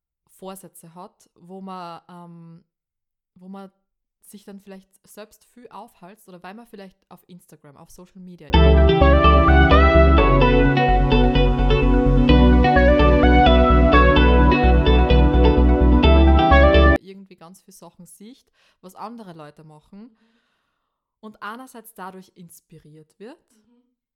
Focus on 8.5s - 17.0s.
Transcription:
8.54 8.87 C#2 loud
8.54 10.17 C#3 medium
8.54 8.65 E3 medium
8.54 10.15 E4 medium
8.54 10.17 E4 medium
8.54 10.15 G4 medium
8.54 10.17 G4 medium
8.54 8.72 A4 loud
8.54 10.15 E5 medium
8.66 8.76 C#4 medium
8.77 8.88 G5 medium
8.89 9.00 E3 medium
8.89 9.07 G4 medium
9.01 9.17 C#2 loud
9.01 9.11 C#4 medium
9.01 9.14 C#5 loud
9.13 9.49 D5 loud
9.13 9.23 G5 medium
9.24 9.41 C#2 loud
9.24 9.35 E3 medium
9.24 9.33 A4 medium
9.36 9.47 C#4 medium
9.48 9.64 C#2 loud
9.48 9.71 F#5 loud
9.48 9.58 G5 loud
9.60 9.70 E3 medium
9.71 9.88 C#2 loud
9.71 9.82 C#4 medium
9.71 9.80 B4 medium
9.71 10.19 E5 loud
9.83 9.94 G5 medium
9.95 10.19 C#2 loud
9.95 10.05 E3 medium
10.06 10.17 C#4 medium
10.18 10.67 F#1 medium
10.18 16.00 B3 medium
10.18 12.27 C#4 medium
10.18 12.25 C#4 medium
10.18 14.12 F#4 medium
10.18 12.25 F#4 medium
10.18 10.27 A4 medium
10.18 12.25 B4 medium
10.18 10.41 C#5 loud
10.18 10.29 F#5 medium
10.30 10.40 C#3 medium
10.41 10.52 B3 loud
10.41 10.59 A4 medium
10.41 10.85 B4 medium
10.53 10.64 F#5 medium
10.65 10.76 C#3 medium
10.77 10.87 B3 medium
10.77 10.95 F#4 medium
10.88 11.05 F#1 loud
10.88 10.99 F#5 loud
11.00 11.11 C#3 medium
11.12 11.28 F#1 loud
11.12 11.22 B3 medium
11.12 11.21 A4 medium
11.24 11.34 F#5 medium
11.35 11.52 F#1 loud
11.35 11.46 C#3 medium
11.35 11.44 B4 medium
11.47 11.58 B3 medium
11.59 11.75 F#1 loud
11.59 11.69 F#5 medium
11.70 11.81 C#3 medium
11.70 11.79 A4 medium
11.82 11.98 F#1 loud
11.82 11.93 B3 medium
11.94 12.04 F#5 medium
12.06 12.22 F#1 loud
12.06 12.16 C#3 medium
12.17 12.28 B3 medium
12.29 12.62 B1 loud
12.29 12.40 D3 medium
12.29 16.00 D4 medium
12.29 16.00 F#4 medium
12.29 12.47 B4 loud
12.29 16.00 B4 loud
12.41 12.51 B3 medium
12.53 12.63 F#5 medium
12.64 12.75 D3 medium
12.64 12.82 F#4 medium
12.76 12.92 B1 loud
12.76 12.87 B3 medium
12.76 12.89 C#5 loud
12.88 13.24 D5 loud
12.88 12.98 F#5 medium
12.99 13.16 B1 medium
12.99 13.10 D3 medium
12.99 13.08 A4 medium
13.11 13.22 B3 medium
13.23 13.39 B1 loud
13.23 13.48 F#5 loud
13.23 13.33 F#5 loud
13.35 13.45 D3 medium
13.46 13.63 B1 loud
13.46 13.57 B3 medium
13.46 13.55 B4 medium
13.46 13.93 E5 loud
13.58 13.69 F#5 medium
13.70 13.86 B1 loud
13.70 13.80 D3 medium
13.81 13.92 B3 medium
13.93 14.09 B1 loud
13.93 14.02 A4 medium
13.93 14.18 C#5 loud
13.93 14.04 F#5 medium
14.05 14.15 D3 medium
14.16 14.49 B1 loud
14.16 14.27 B3 loud
14.16 16.96 E4 medium
14.16 14.34 A4 loud
14.16 14.64 B4 medium
14.28 14.39 F#5 medium
14.40 14.50 D3 medium
14.52 14.62 B3 medium
14.52 14.69 F#4 medium
14.63 14.80 B1 loud
14.63 14.74 F#5 loud
14.75 14.86 D3 medium
14.86 15.03 B1 loud
14.86 14.97 B3 medium
14.86 14.95 A4 medium
14.99 15.09 F#5 medium
15.10 15.27 B1 loud
15.10 15.21 D3 medium
15.10 15.19 B4 medium
15.22 15.33 B3 medium
15.34 15.50 B1 loud
15.34 15.44 F#5 medium
15.45 15.56 D3 medium
15.45 15.54 A4 medium
15.57 15.73 B1 loud
15.57 15.68 B3 medium
15.69 15.79 F#5 medium
15.81 15.97 B1 loud
15.81 15.91 D3 medium
15.92 16.03 B3 medium
16.04 16.37 C#2 loud
16.04 16.96 C#3 medium
16.04 16.15 E3 medium
16.04 16.96 G3 medium
16.04 16.96 E4 medium
16.04 16.96 G4 medium
16.04 16.22 A4 medium
16.04 16.96 E5 medium
16.16 16.26 C#4 medium
16.27 16.38 G5 medium
16.39 16.50 E3 medium
16.39 16.57 G4 medium
16.51 16.67 C#2 loud
16.51 16.61 C#4 loud
16.51 16.64 C#5 loud
16.62 16.96 D5 loud
16.62 16.73 G5 medium
16.74 16.91 C#2 loud
16.74 16.85 E3 medium
16.74 16.83 A4 medium
16.86 16.96 C#4 medium

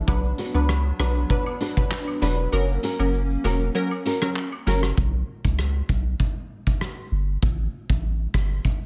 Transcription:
0.07 0.33 B1 loud
0.07 0.25 F#3 medium
0.07 4.94 F#3 medium
0.07 2.50 B3 medium
0.07 0.26 D4 medium
0.07 2.50 D4 medium
0.07 0.26 B4 loud
0.07 kick loud
0.07 high woodblock medium
0.07 shaker medium
0.24 shaker medium
0.38 0.52 D4 medium
0.38 0.52 F#4 medium
0.38 0.53 B4 medium
0.38 closed hi-hat medium
0.38 cabasa medium
0.38 shaker medium
0.54 0.92 C#2 loud
0.54 0.71 F#3 medium
0.54 0.71 D4 medium
0.54 0.71 B4 medium
0.54 high woodblock medium
0.54 shaker medium
0.69 cross-stick loud
0.69 shaker medium
0.85 shaker medium
0.99 1.25 B1 medium
0.99 1.17 F#3 medium
0.99 1.13 D4 medium
0.99 1.17 D4 medium
0.99 1.14 F#4 medium
0.99 1.18 B4 medium
0.99 1.14 B4 loud
0.99 cross-stick loud
0.99 closed hi-hat medium
0.99 cabasa medium
0.99 high woodblock medium
0.99 shaker medium
1.16 shaker medium
1.30 1.48 F#3 loud
1.30 1.48 D4 medium
1.30 1.48 B4 loud
1.30 kick medium
1.30 shaker medium
1.46 high woodblock medium
1.46 shaker medium
1.60 1.74 D4 medium
1.60 1.75 F#4 loud
1.60 1.75 B4 loud
1.60 closed hi-hat medium
1.60 cabasa medium
1.60 shaker medium
1.77 2.18 F#3 medium
1.77 2.19 D4 medium
1.77 2.19 B4 medium
1.77 kick loud
1.77 shaker medium
1.91 cross-stick loud
1.91 clap loud
1.91 shaker medium
2.08 high woodblock medium
2.08 shaker medium
2.22 2.48 E1 loud
2.22 2.50 F#3 medium
2.22 2.36 D4 medium
2.22 2.50 D4 medium
2.22 2.36 F#4 loud
2.22 2.50 B4 medium
2.22 2.37 B4 loud
2.22 closed hi-hat medium
2.22 cabasa medium
2.22 shaker medium
2.38 muted nylon-string guitar stroke soft
2.38 shaker medium
2.52 2.78 F#1 loud
2.52 2.95 F#3 medium
2.52 4.95 A#3 medium
2.52 2.96 C#4 medium
2.52 4.95 C#4 medium
2.52 2.96 A#4 loud
2.52 high woodblock medium
2.52 shaker medium
2.69 shaker medium
2.83 2.97 C#4 medium
2.83 2.97 F#4 medium
2.83 2.98 A#4 medium
2.83 closed hi-hat medium
2.83 cabasa medium
2.83 shaker medium
2.99 3.37 F#1 medium
2.99 3.15 F#3 medium
2.99 3.16 C#4 medium
2.99 3.16 A#4 medium
2.99 high woodblock medium
2.99 shaker medium
3.14 shaker medium
3.30 shaker medium
3.44 3.70 E1 medium
3.44 3.62 F#3 medium
3.44 3.58 C#4 medium
3.44 3.62 C#4 medium
3.44 3.59 F#4 loud
3.44 3.62 A#4 medium
3.44 3.59 A#4 loud
3.44 closed hi-hat medium
3.44 cabasa medium
3.44 high woodblock medium
3.44 shaker soft
3.61 shaker medium
3.75 3.93 F#3 loud
3.75 3.93 C#4 medium
3.75 3.93 A#4 loud
3.75 shaker medium
3.91 high woodblock medium
3.91 shaker medium
4.05 4.19 C#4 medium
4.05 4.20 F#4 medium
4.05 4.20 A#4 medium
4.05 closed hi-hat medium
4.05 cabasa medium
4.05 shaker medium
4.22 4.38 F#3 medium
4.22 4.38 C#4 medium
4.22 4.38 A#4 medium
4.22 cross-stick medium
4.22 shaker medium
4.36 clap medium
4.36 shaker medium
4.52 high woodblock medium
4.52 shaker medium
4.66 4.93 F#1 loud
4.66 4.85 F#3 medium
4.66 4.80 C#4 medium
4.66 4.85 C#4 medium
4.66 4.81 F#4 medium
4.66 4.85 A#4 medium
4.66 4.81 A#4 loud
4.66 closed hi-hat medium
4.66 cabasa medium
4.66 shaker medium
4.83 muted nylon-string guitar stroke soft
4.83 cross-stick medium
4.83 shaker medium
4.98 5.23 B1 loud
4.98 kick loud
5.45 5.82 C#2 medium
5.45 kick medium
5.59 cross-stick medium
5.89 6.15 B1 medium
5.89 kick medium
6.20 kick medium
6.67 kick medium
6.81 cross-stick loud
7.12 7.37 G1 loud
7.42 7.68 A1 loud
7.42 kick loud
7.90 8.27 A1 medium
7.90 kick medium
8.34 8.60 G1 medium
8.34 kick medium
8.34 cross-stick loud
8.65 kick medium

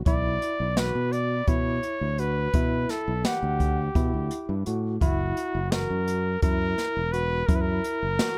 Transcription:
0.06 0.37 B1 medium
0.06 0.64 E4 medium
0.06 0.80 D5 medium
0.06 kick loud
0.06 closed hi-hat medium
0.42 closed hi-hat medium
0.60 0.90 B1 medium
0.77 1.34 F#4 medium
0.77 1.14 B4 medium
0.77 snare medium
0.77 closed hi-hat medium
0.95 1.40 B2 medium
1.12 1.50 D5 medium
1.12 closed hi-hat medium
1.47 1.78 B2 medium
1.47 2.05 E4 medium
1.47 2.21 C#5 medium
1.47 kick loud
1.47 closed hi-hat medium
1.83 closed hi-hat medium
2.01 2.46 D2 medium
2.18 2.48 F#4 medium
2.18 2.92 B4 medium
2.18 closed hi-hat medium
2.54 2.84 B2 medium
2.54 3.11 E4 medium
2.54 kick loud
2.54 closed hi-hat medium
2.89 3.27 A4 medium
2.89 snare soft
2.89 closed hi-hat medium
3.08 3.22 B1 medium
3.25 4.66 G4 medium
3.25 3.82 F#5 medium
3.25 snare loud
3.25 closed hi-hat medium
3.43 3.88 D2 medium
3.60 kick medium
3.60 closed hi-hat medium
3.95 4.11 B2 loud
3.95 4.52 E4 medium
3.95 kick loud
3.95 closed hi-hat medium
4.14 4.28 D2 medium
4.31 closed hi-hat medium
4.49 4.64 G2 medium
4.66 4.97 A2 medium
4.66 4.95 F#4 medium
4.66 closed hi-hat medium
5.01 5.32 F#1 medium
5.01 5.59 E4 medium
5.01 5.73 F#4 medium
5.01 kick loud
5.01 closed hi-hat medium
5.37 closed hi-hat medium
5.55 5.85 F#1 medium
5.72 6.29 F#4 medium
5.72 6.42 A#4 medium
5.72 snare loud
5.72 closed hi-hat medium
5.90 6.35 F#2 medium
6.07 closed hi-hat medium
6.42 6.73 F#2 medium
6.42 7.00 E4 medium
6.42 7.14 A#4 loud
6.42 kick loud
6.42 closed hi-hat medium
6.78 snare soft
6.78 closed hi-hat medium
6.97 7.42 E1 medium
7.12 7.42 F#4 medium
7.12 7.48 B4 loud
7.12 closed hi-hat medium
7.47 7.79 F#2 medium
7.47 8.06 E4 medium
7.47 7.57 A#4 medium
7.47 kick loud
7.47 closed hi-hat medium
7.56 7.63 B4 medium
7.61 8.38 A#4 loud
7.84 closed hi-hat medium
8.03 8.17 F#1 medium
8.19 8.38 F#4 medium
8.19 snare loud
8.19 closed hi-hat medium

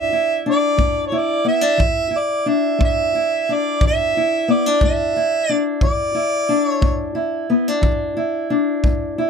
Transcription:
0.00 0.38 E3 medium
0.00 0.46 D4 medium
0.00 0.12 E4 soft
0.00 0.43 E5 loud
0.12 1.12 E4 medium
0.46 1.44 D4 medium
0.46 1.03 D5 medium
0.77 1.38 G#3 medium
0.77 kick medium
1.07 1.19 C#5 medium
1.12 2.10 E4 medium
1.17 1.47 D5 medium
1.45 1.61 B3 medium
1.45 2.19 E5 loud
1.61 1.79 D4 soft
1.78 2.39 E3 medium
1.78 kick medium
2.10 3.15 E4 medium
2.18 2.50 D5 medium
2.46 3.49 D4 medium
2.46 2.81 E5 medium
2.79 3.40 G#3 medium
2.79 kick medium
2.85 3.55 E5 loud
3.15 4.17 E4 medium
3.49 4.48 D4 soft
3.53 3.84 D5 medium
3.81 4.42 E3 medium
3.81 kick medium
3.87 4.53 E5 loud
4.17 5.16 E4 soft
4.48 4.66 B3 medium
4.48 4.83 D5 medium
4.66 5.48 D4 soft
4.81 5.43 G#3 medium
4.81 5.51 E5 medium
4.81 kick medium
5.16 6.14 E4 medium
5.49 5.84 D4 medium
5.49 5.66 D5 medium
5.81 6.42 E3 medium
5.81 6.68 D5 medium
5.81 kick medium
6.15 7.14 E4 medium
6.49 7.49 D4 medium
6.68 7.13 C#5 medium
6.81 7.42 G#3 medium
6.81 kick medium
7.15 8.16 E4 medium
7.50 7.68 B3 medium
7.68 8.49 D4 soft
7.81 8.43 E3 medium
7.81 kick medium
8.17 9.18 E4 medium
8.50 9.29 D4 medium
8.84 9.29 G#3 medium
8.84 kick medium
9.18 9.29 E4 medium

